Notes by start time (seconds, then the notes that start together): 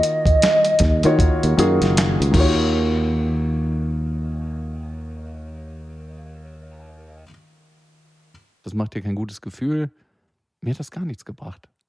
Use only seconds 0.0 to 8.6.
Already playing: D#3 A#3 F4 F#4 C#5 D#5
0.03 closed hi-hat
0.26 kick, closed hi-hat
0.42 snare, closed hi-hat
0.65 closed hi-hat
0.79 D#2, kick, snare, closed hi-hat
1.03 D#3 A#3 F4 F#4 C#5, closed hi-hat
1.19 kick, closed hi-hat
1.43 D#2, closed hi-hat
1.57 F#2 D#3 A#3 F4 F#4 G#4, closed hi-hat
1.82 F#1, snare, closed hi-hat
1.97 snare, closed hi-hat
2.20 C#2, closed hi-hat
2.31 D#2 D#3 A#3, kick, crash
2.36 F4 F#4
2.40 C#5